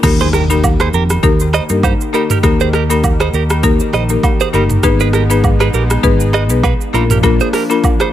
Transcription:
0.03 D#2 D#3 A#3 D#4 G4 A#4, kick, cross-stick, crash, impact, high agogo, shaker
0.20 G#4 C5, shaker
0.33 G4 A#4, cross-stick, shaker
0.50 A#3 D#4 G4 A#4, high agogo, shaker
0.64 kick, low woodblock, shaker
0.80 G#4 C5, cross-stick, high agogo, shaker
0.93 F2 G4 A#4, shaker
1.10 cross-stick, high agogo, shaker
1.23 D#2 A#3 D#4 G4 A#4, kick, shaker
1.40 shaker
1.53 C5 D#5, cross-stick, high agogo, shaker
1.69 G2 A#3 D#4 G4 A#4, shaker
1.83 G4 C5, kick, high agogo, low woodblock, shaker
2.01 shaker
2.13 A#3 D#4 G4 A#4, high agogo, shaker
2.30 G4 A#4, mid tom, shaker
2.43 D#2 A#3 D#4 G4 A#4, kick, cross-stick, high agogo, shaker
2.60 G#4 C5, shaker
2.73 G4 A#4, cross-stick, shaker
2.90 A#3 D#4 G4 A#4, high agogo, shaker
3.04 kick, low woodblock, shaker
3.20 G#4 C5, cross-stick, high agogo, shaker
3.33 D#2 G4 A#4, shaker
3.50 cross-stick, high agogo, shaker
3.63 A#3 D#4 G4 A#4, kick, shaker
3.80 shaker
3.93 A#1 C5 D#5, cross-stick, high agogo, shaker
4.09 A#3 D#4 G4 A#4, shaker
4.23 kick, high agogo, low woodblock, shaker
4.40 G#4 C5, shaker
4.53 G1 A#3 D#4 G4 A#4, high agogo, shaker
4.70 mid tom, shaker
4.83 G#1 G#3 B3 D#4 G#4 B4, kick, cross-stick, high agogo, shaker
5.00 G#4 B4, shaker
5.13 G4 A#4, cross-stick, shaker
5.30 B3 D#4 G#4 B4, high agogo, shaker
5.44 kick, low woodblock, shaker
5.60 G#4 B4, cross-stick, high agogo, shaker
5.73 A#1 G4 A#4, shaker
5.90 cross-stick, high agogo, shaker
6.03 G#1 B3 D#4 G#4 B4, kick, shaker
6.20 shaker
6.33 B4 D#5, cross-stick, high agogo, shaker
6.50 B1 B3 D#4 G#4 B4, shaker
6.63 G#4 B4, kick, high agogo, low woodblock, shaker
6.81 shaker
6.93 A#1 F3 A#3 D4 F4 A#4, high agogo, shaker
7.10 G4 A#4, mid tom, shaker
7.23 A#3 D4 F4 A#4, kick, cross-stick, high agogo, shaker
7.40 G#4 C5, shaker
7.53 G4 A#4, cross-stick, open hi-hat, shaker
7.70 A#3 D4 F4 A#4, high agogo, shaker
7.84 kick, low woodblock, shaker
8.00 G#4 C5, cross-stick, high agogo, shaker

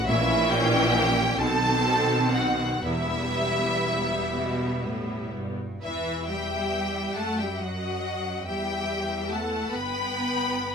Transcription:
0.07 A#1 A#2 E3 C#4 E4 E5
0.51 G4 G5
1.39 B1 B2 D#3 C4 A4 A5
2.33 F#4 F#5
2.83 E1 E2 G3 B3 E4 E5
4.36 B2
4.85 A2
5.35 G2
5.82 E2 E3 E4 B4 E5
6.26 G3 G4 E5 G5
7.16 F#2 A3 A4 F#5 A5
7.38 G3 G4 E5 G5
7.60 F#3 F#4 D#5 F#5
8.46 E2 G3 G4 E5 G5
9.31 A3 A4 F#5 A5
9.72 G1 B3 B4 G5 B5

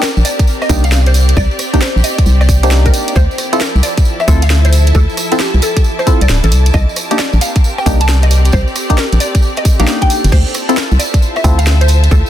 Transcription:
Already playing: C4 G4 A#4 D5 A5
0.03 A#4, snare, tambourine
0.17 A#1, tambourine
0.25 D5, open hi-hat, tambourine
0.39 kick, closed hi-hat, tambourine
0.47 tambourine
0.62 D#5, cross-stick, tambourine
0.69 C2 A#3 D4 D#4 G4, kick, open hi-hat, tambourine
0.84 F5, closed hi-hat, tambourine
0.92 snare, tambourine
1.06 C5, closed hi-hat, tambourine
1.14 open hi-hat, tambourine
1.28 closed hi-hat, tambourine
1.37 C2 C5 D5, kick, tambourine
1.51 tambourine
1.59 cross-stick, open hi-hat, tambourine
1.73 A#3 D4 D#4 G4, kick, closed hi-hat, tambourine
1.82 C5, snare, tambourine
1.96 A#1, tambourine
2.04 D#5, open hi-hat, tambourine
2.18 kick, closed hi-hat, tambourine
2.26 C2, tambourine
2.41 D5, cross-stick, tambourine
2.49 kick, cross-stick, open hi-hat, tambourine
2.63 A#3 D4 D#4 G4 C5, closed hi-hat, tambourine
2.71 snare, tambourine
2.86 A#4, kick, closed hi-hat, tambourine
2.94 open hi-hat, tambourine
3.08 closed hi-hat, tambourine
3.15 D2 F3 E4 A4 C5, kick, tambourine
3.31 tambourine
3.38 cross-stick, open hi-hat, tambourine
3.53 C4 E4 F4 A4, closed hi-hat, tambourine
3.61 A#4, snare, tambourine
3.75 C2 A5, tambourine
3.83 D5, open hi-hat, tambourine
3.98 kick, closed hi-hat, tambourine
4.05 tambourine
4.20 E5, cross-stick, tambourine
4.28 D2 C4 E4 F4 A4, kick, open hi-hat, tambourine
4.42 E5 F5, closed hi-hat, tambourine
4.50 snare, tambourine
4.65 C5, closed hi-hat, tambourine
4.73 open hi-hat, tambourine
4.87 closed hi-hat, tambourine
4.95 D2 A4 D6, kick, tambourine
5.10 tambourine
5.17 cross-stick, open hi-hat, tambourine
5.32 C4 E4 F4 A4, closed hi-hat, tambourine
5.40 G4, snare, tambourine
5.54 C2, tambourine
5.62 A4, open hi-hat, tambourine
5.77 kick, closed hi-hat, tambourine
5.84 tambourine
5.99 C5, cross-stick, tambourine
6.07 C4 E4 F4 A4, kick, open hi-hat, tambourine
6.21 C2 D5, closed hi-hat, tambourine
6.29 D1, snare, tambourine
6.43 A1 A4, closed hi-hat, tambourine
6.52 C2, open hi-hat, tambourine
6.66 closed hi-hat, tambourine
6.74 C2 C4 G4 A#4 D#5, kick, tambourine
6.89 tambourine
6.96 cross-stick, open hi-hat, tambourine
7.11 A#3 D4 D#4 G4, closed hi-hat, tambourine
7.18 D5, snare, tambourine
7.33 A#1, tambourine
7.41 G4 F5, open hi-hat, tambourine
7.56 kick, closed hi-hat, tambourine
7.64 tambourine
7.78 G5, cross-stick, tambourine
7.86 C2 A#3 D4 D#4 G4, kick, open hi-hat, tambourine
7.95 D5
8.00 A5, closed hi-hat, tambourine
8.09 snare, tambourine
8.22 D#5, closed hi-hat, tambourine
8.31 open hi-hat, tambourine
8.45 closed hi-hat, tambourine
8.52 C2 A4 C5, kick, tambourine
8.68 tambourine
8.76 cross-stick, open hi-hat, tambourine
8.90 A#3 D4 D#4 G4, kick, closed hi-hat, tambourine
8.98 A#4, snare, tambourine
9.12 A#1, closed hi-hat, tambourine
9.20 D5, open hi-hat, tambourine
9.35 kick, closed hi-hat, tambourine
9.42 tambourine
9.56 D#5, cross-stick, closed hi-hat, tambourine
9.65 kick, cross-stick, open hi-hat, tambourine
9.79 A#1 A#3 D4 D#4 G4 F5, closed hi-hat, tambourine
9.87 snare, tambourine
10.02 G5, kick, closed hi-hat, tambourine
10.10 open hi-hat, tambourine
10.24 G1, closed hi-hat, tambourine
10.32 D2 E4 F4 C5, kick, tambourine, crash
10.47 A5, tambourine
10.54 cross-stick, open hi-hat, tambourine
10.69 C4 E4 F4 A4, closed hi-hat, tambourine
10.74 A#4 E5, snare, tambourine
10.91 C2, tambourine
10.99 D5, open hi-hat, tambourine
11.14 kick, closed hi-hat, tambourine
11.22 tambourine
11.36 E5, cross-stick, tambourine
11.44 D2 C4 E4 F4 A4, kick, open hi-hat, tambourine
11.58 F5, closed hi-hat, tambourine
11.67 snare, tambourine
11.81 C5, closed hi-hat, tambourine
11.88 open hi-hat, tambourine
12.04 closed hi-hat, tambourine
12.11 D2 A4, kick, tambourine

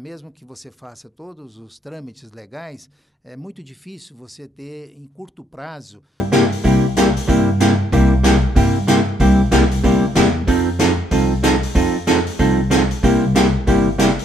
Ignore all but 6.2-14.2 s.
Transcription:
Already playing: G2
6.32 C3 G3 A#3 E4 G4, snare, closed hi-hat
6.52 open hi-hat
6.64 C2 C3 G3 A#3 E4 G4, kick, open hi-hat
6.97 C3 G3 A#3 E4 G4, snare, closed hi-hat
7.17 open hi-hat
7.28 G2 C3 G3 A#3 E4 G4, kick, open hi-hat
7.60 C3 G3 A#3 E4 G4, snare, closed hi-hat
7.92 C2 C3 G3 A#3 E4 G4, kick, open hi-hat
8.23 C3 G3 A#3 E4 G4, snare, closed hi-hat
8.56 G2 C3 G3 A#3 E4 G4, kick, open hi-hat
8.87 C3 G3 A#3 E4 G4, snare, closed hi-hat
9.20 C2 C3 G3 A#3 E4 G4, kick, open hi-hat
9.51 C2 C3 G3 A#3 E4 G4, snare, closed hi-hat
9.71 open hi-hat
9.83 D2 C3 G3 A#3 E4 G4, kick, open hi-hat
10.15 E2 C3 G3 A#3 E4 G4, snare, closed hi-hat
10.47 F2 F3 C4 D#4 A4, kick, open hi-hat
10.79 F3 C4 D#4 A4, snare, closed hi-hat
11.11 C2 F3 C4 D#4 A4, kick, open hi-hat
11.43 F3 C4 D#4 A4, snare, closed hi-hat
11.63 open hi-hat
11.75 F2 F3 C4 D#4 A4, kick, open hi-hat
12.07 F3 C4 D#4 A4, snare, closed hi-hat
12.27 open hi-hat
12.39 C2 F3 C4 D#4 A4, kick, open hi-hat
12.70 F3 C4 D#4 A4, snare, closed hi-hat
12.91 open hi-hat
13.03 C2 C3 G3 A#3 E4 G4, kick, open hi-hat
13.35 C3 G3 A#3 E4 G4, snare, closed hi-hat
13.67 G1 C3 G3 A#3 E4 G4, kick, open hi-hat
13.98 C3 G3 A#3 E4 G4, snare, closed hi-hat
14.19 open hi-hat

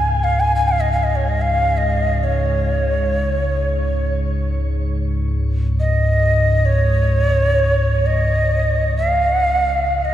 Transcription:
Already playing: C#2 G#2 G#5
0.24 F5
0.40 G#5
0.56 G#5
0.68 F5
0.80 D#5
0.92 F5
1.04 D#5
1.16 C#5
1.29 D#5
1.41 F5
1.77 D#5
2.24 C#5
5.80 D#5
6.65 C#5
8.06 D#5
8.97 F5
10.05 D#5

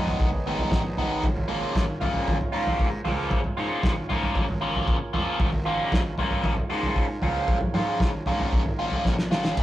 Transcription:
Already playing: F2 D#3 G#3 B3 D#4 G#4 B4 C#5
0.07 floor tom
0.20 G#1, kick, floor tom
0.33 floor tom
0.47 D#3 G#3 B3 D#4
0.59 floor tom
0.71 A#1, kick, snare, mid tom
0.97 G#1 D#3 G#3 B3 D#4, floor tom
1.23 G#1 A#3 C#4 F4 A#4, kick, floor tom
1.37 floor tom
1.48 C#3 F3 A#3 F4
1.75 G#1, kick, snare, floor tom
2.01 C#3 F3 A#3 F4, floor tom
2.14 floor tom
2.27 G#1, kick, floor tom
2.41 floor tom
2.53 G#2 C#3 F3 A#3 F4
2.67 floor tom
2.79 G#2, kick
3.05 C#2 C#3 F3 A#3 F4, floor tom
3.30 kick, floor tom
3.44 floor tom
3.57 G#2 C#3 F3 A#3 F4
3.83 G#1, kick, snare, floor tom
4.09 G#2 C#3 F3 A#3 F4, floor tom
4.23 floor tom
4.35 G#1, kick, floor tom
4.49 floor tom
4.61 C#3 F3 A#3 F4
4.75 floor tom
4.88 kick
5.13 F2 C#3 F3 A#3 F4, floor tom
5.40 G#1, kick, floor tom
5.53 floor tom
5.66 C#3 F3 A#3 F4
5.92 G#1, kick, snare, floor tom
6.18 C#3 F3 A#3 F4, floor tom
6.31 floor tom
6.43 G#1, kick, floor tom
6.57 floor tom
6.70 G#2 C#3 F3 A#3 F4
6.83 floor tom
6.96 G#2, kick
7.22 C#2 C#3 F3 A#3 F4, floor tom
7.48 kick, floor tom
7.61 floor tom, mid tom
7.74 G#2 C#3 F3 A#3 F4, mid tom
8.00 G#1, kick, snare, floor tom
8.26 G#2 C#3 F3 A#3 F4, floor tom
8.40 floor tom
8.52 G#1, kick, floor tom
8.66 floor tom
8.79 C#3 F3 A#3 F4
8.91 floor tom
9.05 A#1, kick, snare
9.19 snare
9.31 G#1 C#3 F3 A#3 F4, snare
9.45 snare
9.55 G#1 G#2 B3 D#4 G#4 B4 D#5, kick, floor tom, crash

